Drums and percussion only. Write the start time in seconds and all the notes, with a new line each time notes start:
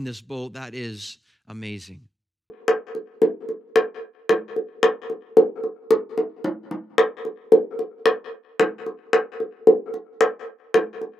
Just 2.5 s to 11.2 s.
2.68 high bongo
2.95 high bongo
3.22 high bongo
3.49 high bongo
3.76 high bongo
4.29 high bongo, low bongo
4.56 high bongo
4.83 high bongo
5.10 high bongo
5.37 high bongo
5.64 high bongo
5.91 high bongo
6.18 high bongo
6.44 low bongo
6.71 low bongo
6.98 high bongo
7.25 high bongo
7.52 high bongo
7.79 high bongo
8.06 high bongo
8.60 high bongo, low bongo
8.86 high bongo
9.13 high bongo
9.40 high bongo
9.67 high bongo
9.94 high bongo
10.21 high bongo
10.74 high bongo, low bongo
11.01 high bongo